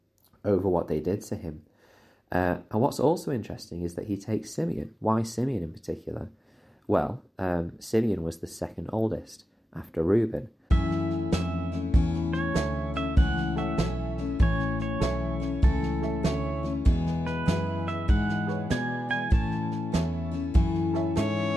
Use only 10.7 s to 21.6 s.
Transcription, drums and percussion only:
10.71 kick, snare
10.91 snare
11.11 snare
11.32 snare, hi-hat pedal
11.72 snare
11.94 kick, snare
12.14 snare
12.34 snare
12.55 snare, hi-hat pedal
12.95 snare
13.17 kick, snare
13.37 snare
13.57 snare
13.78 snare, hi-hat pedal
14.18 snare
14.40 kick, snare
14.60 snare
14.79 snare
15.02 snare, hi-hat pedal
15.41 snare
15.63 kick, snare
15.83 snare
16.03 snare
16.24 snare, hi-hat pedal
16.64 snare
16.86 kick, snare
17.06 snare
17.26 snare
17.48 snare, hi-hat pedal
17.87 snare
18.09 kick, snare
18.29 snare
18.49 snare
18.70 snare, hi-hat pedal
19.10 snare
19.32 kick, snare
19.52 snare
19.71 snare
19.94 snare, hi-hat pedal
20.33 snare
20.55 kick, snare
20.75 snare
20.95 snare
21.17 snare, hi-hat pedal

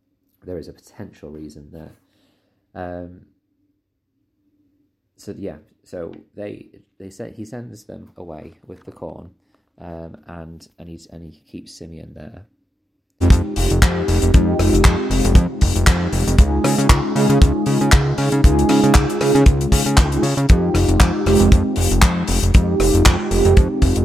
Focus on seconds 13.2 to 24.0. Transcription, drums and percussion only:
13.20 closed hi-hat
13.30 kick, closed hi-hat
13.56 open hi-hat
13.70 closed hi-hat
13.82 kick, clap, closed hi-hat
14.08 open hi-hat
14.22 closed hi-hat
14.34 kick, closed hi-hat
14.59 cross-stick, open hi-hat
14.75 closed hi-hat
14.84 kick, clap, closed hi-hat
15.11 open hi-hat
15.25 closed hi-hat
15.35 kick, closed hi-hat
15.61 kick, open hi-hat
15.76 closed hi-hat
15.87 kick, clap, closed hi-hat
16.13 open hi-hat
16.28 closed hi-hat
16.38 kick, closed hi-hat
16.64 cross-stick, open hi-hat
16.79 closed hi-hat
16.89 kick, clap, closed hi-hat
17.16 open hi-hat
17.30 closed hi-hat
17.42 kick, closed hi-hat
17.66 open hi-hat
17.81 closed hi-hat
17.92 kick, clap, closed hi-hat
18.18 open hi-hat
18.32 closed hi-hat
18.44 kick, closed hi-hat
18.59 closed hi-hat
18.69 cross-stick, open hi-hat
18.84 closed hi-hat
18.94 kick, clap, closed hi-hat
19.10 closed hi-hat
19.21 cross-stick, open hi-hat
19.36 closed hi-hat
19.46 kick, closed hi-hat
19.61 closed hi-hat
19.72 kick, open hi-hat
19.87 closed hi-hat
19.97 kick, clap, closed hi-hat
20.12 closed hi-hat
20.23 open hi-hat
20.38 closed hi-hat
20.49 kick, closed hi-hat
20.75 cross-stick, open hi-hat
20.89 closed hi-hat
21.00 kick, clap, closed hi-hat
21.26 cross-stick, open hi-hat
21.40 closed hi-hat
21.52 kick, closed hi-hat
21.76 open hi-hat
21.91 closed hi-hat
22.02 kick, clap, closed hi-hat
22.28 open hi-hat
22.43 closed hi-hat
22.54 kick, closed hi-hat
22.80 cross-stick, open hi-hat
22.95 closed hi-hat
23.06 kick, clap, closed hi-hat
23.31 open hi-hat
23.45 closed hi-hat
23.57 kick, closed hi-hat
23.82 kick, open hi-hat
23.96 closed hi-hat

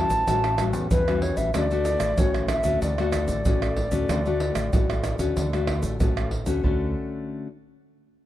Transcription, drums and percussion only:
0.10 pandeiro, shaker, surdo
0.28 pandeiro, shaker, surdo
0.44 pandeiro, tamborim, shaker
0.58 pandeiro, tamborim, shaker, surdo
0.73 pandeiro, shaker, surdo
0.91 pandeiro, shaker, surdo
1.08 pandeiro, tamborim, shaker
1.22 pandeiro
1.37 pandeiro, shaker, surdo
1.54 pandeiro, tamborim, shaker, surdo
1.71 pandeiro, shaker
1.85 pandeiro, shaker
2.00 pandeiro, tamborim, shaker
2.18 pandeiro, shaker, surdo
2.34 pandeiro, tamborim, shaker
2.48 pandeiro, tamborim, shaker
2.64 pandeiro, shaker, surdo
2.82 pandeiro, shaker, surdo
2.98 pandeiro, tamborim, shaker
3.12 pandeiro, tamborim, shaker, surdo
3.28 pandeiro, shaker, surdo
3.45 pandeiro, shaker, surdo
3.62 pandeiro, tamborim, shaker
3.76 pandeiro, surdo
3.91 pandeiro, shaker, surdo
4.09 pandeiro, tamborim, shaker, surdo
4.25 pandeiro, shaker
4.40 pandeiro
4.55 pandeiro, tamborim, shaker
4.73 pandeiro, shaker, surdo
4.90 pandeiro, tamborim, shaker
5.04 pandeiro, tamborim, shaker
5.19 pandeiro, shaker, surdo
5.37 pandeiro, shaker, surdo
5.53 pandeiro, tamborim, shaker
5.67 pandeiro, tamborim, surdo
5.83 pandeiro, shaker, surdo
6.00 pandeiro, shaker, surdo
6.17 pandeiro, tamborim, shaker
6.31 pandeiro, surdo
6.46 pandeiro, shaker, surdo
6.64 surdo

